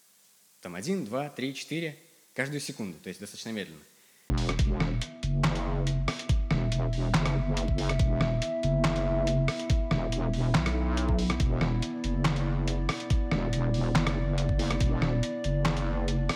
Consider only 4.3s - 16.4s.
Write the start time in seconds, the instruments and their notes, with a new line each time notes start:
Already playing: wobble bass E1
4.38 open hi-hat
4.49 cross-stick, closed hi-hat
4.59 wobble bass E1, analog synth pad B3 E4 E5, kick, closed hi-hat
4.80 cross-stick, snare
5.01 closed hi-hat
5.23 wobble bass F#1, closed hi-hat
5.44 snare, clap, closed hi-hat
5.55 closed hi-hat
5.87 closed hi-hat
6.08 cross-stick, open hi-hat
6.19 closed hi-hat
6.29 kick, closed hi-hat
6.51 wobble bass E1, cross-stick, snare
6.72 closed hi-hat
6.93 open hi-hat
7.14 wobble bass F#1, snare, clap, closed hi-hat
7.26 cross-stick, closed hi-hat
7.57 closed hi-hat
7.68 kick
7.78 open hi-hat
7.89 cross-stick, closed hi-hat
7.99 wobble bass E1, kick, closed hi-hat
8.21 cross-stick, snare
8.42 closed hi-hat
8.63 wobble bass F#1, closed hi-hat
8.84 snare, clap, closed hi-hat
8.96 closed hi-hat
9.27 closed hi-hat
9.48 cross-stick, open hi-hat
9.60 closed hi-hat
9.70 kick, closed hi-hat
9.91 wobble bass E1, cross-stick, snare
10.12 closed hi-hat
10.33 open hi-hat
10.55 wobble bass B1, snare, clap, closed hi-hat
10.66 cross-stick, closed hi-hat
10.97 closed hi-hat
11.09 kick
11.19 open hi-hat
11.30 cross-stick, closed hi-hat
11.40 wobble bass E1, analog synth pad D5, kick, closed hi-hat
11.61 cross-stick, snare
11.82 closed hi-hat
12.04 wobble bass F#1, closed hi-hat
12.25 snare, clap, closed hi-hat
12.36 closed hi-hat
12.68 closed hi-hat
12.89 cross-stick, open hi-hat
13.00 closed hi-hat
13.10 kick, closed hi-hat
13.31 wobble bass E1, cross-stick, snare
13.53 closed hi-hat
13.74 open hi-hat
13.95 wobble bass F#1, snare, clap, closed hi-hat
14.07 cross-stick, closed hi-hat
14.38 closed hi-hat
14.49 kick
14.59 open hi-hat
14.71 cross-stick, closed hi-hat
14.80 wobble bass E1, kick, closed hi-hat
15.02 cross-stick, snare
15.23 closed hi-hat
15.44 wobble bass F#1, closed hi-hat
15.65 snare, clap, closed hi-hat
15.77 closed hi-hat
16.08 closed hi-hat
16.29 cross-stick, open hi-hat